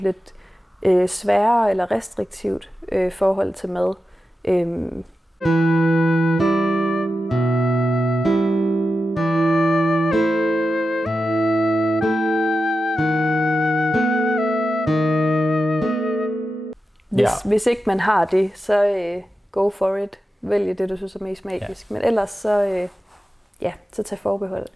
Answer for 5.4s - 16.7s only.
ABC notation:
X:1
M:4/4
L:1/8
Q:1/4=64
K:Em
V:1 name="Oboe"
B2 d z e3 z | d2 c2 e2 g2 | f3 e ^d3 z |]
V:2 name="Nylon-string guitar"
E,2 [G,E]2 B,,2 [G,E]2 | E,2 [A,E]2 A,,2 [A,E]2 | ^D,2 [A,B,]2 D,2 [A,B,]2 |]